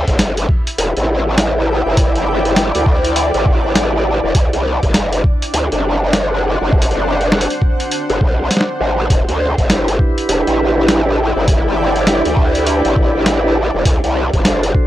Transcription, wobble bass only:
0.08 G1
0.78 E1
0.97 A1
1.86 G1
2.75 D2
3.34 A1
4.24 E1
4.35 D2
4.53 C2
4.83 F#1
5.54 D2
5.72 F#1
6.61 F#1
8.10 F#1
8.21 C2
8.80 A1
9.10 E1
9.28 D2
9.58 G1
10.29 E1
10.47 A1
11.36 G1
12.26 D2
12.85 A1
13.74 E1
13.85 D2
14.04 C2
14.33 F#1

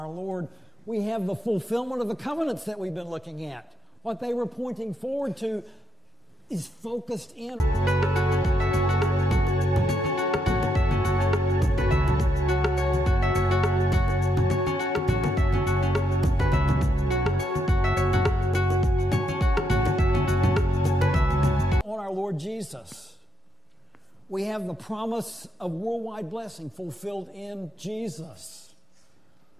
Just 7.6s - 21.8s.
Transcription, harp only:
Already playing: C#4 F#4 B4 E5
7.87 B4
8.02 A4
8.16 F#4
8.31 C#4
8.44 F#4
8.60 E5
8.73 C#5
8.89 F#4
9.31 F#4
9.89 C#5
10.04 C#4
10.17 F#4
10.46 F#4
10.75 E5
10.91 C#4
11.04 F#4
11.20 C#4
11.78 B4
11.91 E5
12.48 F#4
12.77 C#5
13.06 F#4
13.22 E5
13.35 C#5
13.51 F#4
13.93 F#4
14.51 C#5
14.67 C#4
14.79 F#4
15.09 F#4
15.37 E5
15.54 C#4
15.67 F#4
15.82 C#4
16.40 B4
16.53 E5
17.10 F#4
17.39 C#5
17.68 F#4
17.84 E5
17.97 C#5
18.13 F#4
18.55 F#4
19.12 C#5
19.28 C#4
19.41 F#4
19.69 F#4
19.99 E5
20.14 C#4
20.27 F#4
20.43 C#4
21.01 B4
21.14 E5
21.71 F#4

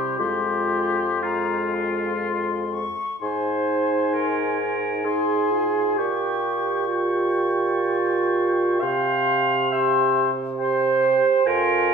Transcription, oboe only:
Already playing: G4
0.20 G4
1.23 F4
3.22 G#5
5.06 G#5
5.98 G5
8.81 G5
9.72 G5
10.59 G5
11.46 G#5

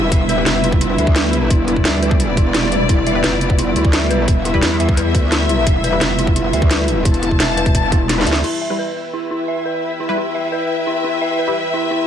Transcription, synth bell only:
0.12 E5
0.29 B4
0.64 E4
0.81 E4
0.98 E5
1.16 B4
1.50 E4
1.68 E4
1.85 E5
2.03 B4
2.37 E4
2.54 E4
2.89 E4
3.07 E5
3.24 B4
3.59 E4
3.76 E4
3.93 E5
4.11 B4
4.45 E4
4.63 E4
4.80 E5
4.97 B4
5.32 E4
5.49 E4
5.67 E5
5.84 B4
6.19 E4
6.36 E4
6.53 E5
6.71 B4
7.05 E4
7.23 E4
7.40 E5
7.57 B4
7.92 E4
8.09 E4
8.27 E5
8.44 E4
8.61 E5
8.79 B4
9.13 E4
9.31 E4
9.48 E5
9.65 B4
10.00 E4
10.17 E4
10.35 E5
10.52 B4
10.87 E4
11.04 E4
11.22 E5
11.39 B4
11.74 E4
11.91 E4

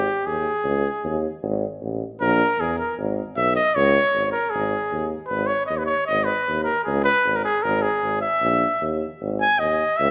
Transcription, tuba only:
0.27 D#2
0.64 C#2
1.04 D#2
1.42 G#1
1.81 A1
2.21 A#1
2.58 E2
2.98 G#1
3.37 B1
3.76 C#2
4.14 G#1
4.54 G#1
4.92 D#2
5.30 G#1
5.70 D#2
6.09 G#1
6.48 D#2
6.87 C#2
7.25 G#1
7.64 G#1
8.03 G#1
8.42 A#1
8.81 D#2
9.21 G#1
9.59 D#2
10.00 C#2

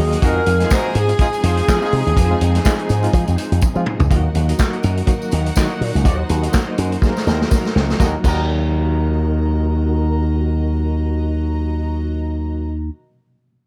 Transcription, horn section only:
0.22 D#4 F#4 A#4
0.61 D#4 F4 G#4
0.71 D#4 F#4 A#4
1.20 D#4 F4 G#4
1.44 F4 G#4 C5
1.82 D#4 F4 G#4
7.99 F#3 D#4 A#4
8.24 F#3 D#4 A#4

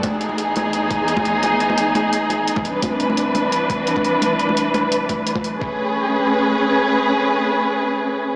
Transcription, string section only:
0.03 E2 D#4 G#4
2.65 C2 E3 D4 B4
5.61 A3 C#4 G#4 B4

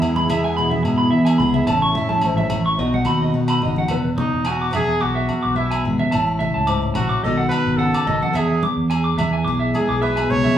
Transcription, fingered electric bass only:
0.01 E2
0.29 E2
0.83 G#2
1.12 E3
1.39 C#2
1.67 A1
1.95 A2
2.23 A1
2.50 A1
2.77 B1
3.05 D#2
3.33 B2
3.63 G#1
3.89 E1
4.33 E1
4.74 E1
5.02 B1
5.45 B1
5.85 G#1
6.13 A1
6.55 C#2
6.95 A#1
7.22 B1
7.66 G#1
8.06 G#1
8.34 E2
8.76 E2
9.18 E2
9.45 B1
9.88 B1
10.30 B1

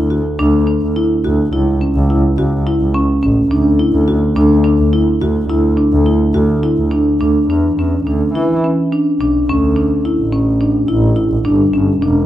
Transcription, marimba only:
0.10 F#4
0.39 D4
0.67 D4
0.96 E4
1.24 F#4
1.53 E4
1.81 C#4
2.10 E4
2.38 F#4
2.67 E4
2.94 C#4
3.23 C#4
3.51 D4
3.80 E4
4.08 F#4
4.36 D4
4.64 D4
4.93 E4
5.22 F#4
5.50 E4
5.77 D4
6.06 E4
6.34 F#4
6.63 E4
6.91 D4
7.21 D4
7.50 D4
7.79 C#4
8.07 D4
8.35 E4
8.64 C#4
8.93 D4
9.21 D4
9.49 C#4
9.76 D4
10.05 E4
10.32 C#4
10.61 D4
10.88 E4
11.16 E4
11.45 D4
11.73 C#4
12.02 D4

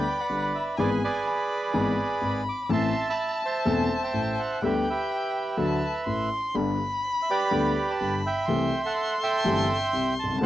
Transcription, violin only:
Already playing: B5
0.78 G#5
1.27 B5
1.75 B5
2.70 A5
4.61 G5
5.59 A5
6.07 C6
6.55 B5
7.99 B5
8.46 C6
10.39 A5

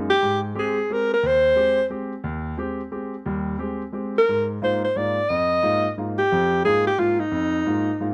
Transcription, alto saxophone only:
0.10 G4
0.59 G#4
0.93 A#4
1.13 A#4
1.27 C5
4.18 A#4
4.64 C5
4.84 C5
4.97 D5
5.29 D#5
6.18 G4
6.65 G#4
6.87 G4
6.99 F4
7.20 D#4

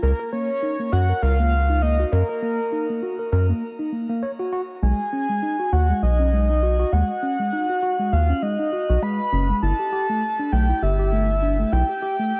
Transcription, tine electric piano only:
0.03 A#4
0.19 A#4
0.33 A#3
0.62 D#4
0.79 A#3
0.93 F#4
1.09 A#4
1.23 A#4
1.39 A#3
1.69 D#4
1.82 A#3
1.99 F#4
2.13 A#4
2.29 A#4
2.42 A#3
2.72 D#4
2.89 A#3
3.03 F#4
3.19 A#4
3.32 A#4
3.49 A#3
3.79 D#4
3.92 A#3
4.09 A#3
4.23 C#5
4.39 F#4
4.53 F#4
4.83 G#3
5.13 C#4
5.29 G#3
5.43 D#4
5.59 F#4
5.72 F#4
5.89 G#3
6.19 C#4
6.33 G#3
6.49 D#4
6.63 F#4
6.79 F#4
6.93 G#3
7.23 C#4
7.39 G#3
7.53 D#4
7.69 F#4
7.83 F#4
7.99 G#3
8.29 C#4
8.42 G#3
8.59 D#4
8.73 F#4
8.89 F#4
9.02 G#3
9.33 C#4
9.49 G#3
9.63 E4
9.79 G4
9.92 G4
10.09 A3
10.39 D4
10.52 A3
10.69 E4
10.82 G4
10.99 G4
11.12 A3
11.42 D4
11.59 A3
11.72 E4
11.89 G4
12.02 G4
12.19 A3

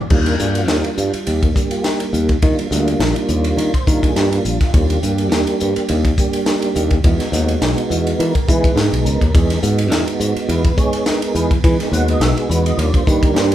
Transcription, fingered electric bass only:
0.11 D#2
0.40 G2
0.68 D#2
0.98 G2
1.13 muted fingered electric bass stroke
1.27 D#2
2.13 D#2
2.43 D#3
2.71 D2
3.00 A#1
3.29 D#2
3.57 D#3
3.87 D#3
4.16 G2
4.45 A#1
4.61 muted fingered electric bass stroke
4.74 D#2
5.03 G2
5.32 D#2
5.62 G2
5.77 muted fingered electric bass stroke
5.90 D#2
6.76 D#2
7.04 E2
7.32 D#2
7.61 B1
7.90 E2
8.19 E3
8.49 E3
8.76 G#2
8.92 B1
9.05 C#2
9.22 D#2
9.35 E2
9.63 G#2
9.91 E2
10.20 G#2
10.36 muted fingered electric bass stroke
10.49 E2
11.35 E2
11.64 E3
11.92 D#2
12.20 B1
12.49 E2
12.77 D#2
13.07 D#3
13.34 G2

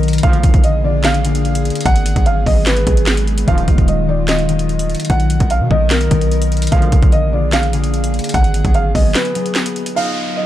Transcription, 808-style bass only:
Already playing: B1
0.23 A#1
0.44 A#1
0.54 A#1
1.86 G#1
2.16 G#1
2.46 G#1
2.87 G#1
3.48 D#1
3.68 F#1
3.78 D#1
5.10 B1
5.40 B1
5.61 B2
5.71 B1
6.11 B1
6.72 A#1
6.92 A#1
7.03 A#1
8.34 G#1
8.65 G#1
8.95 G#1

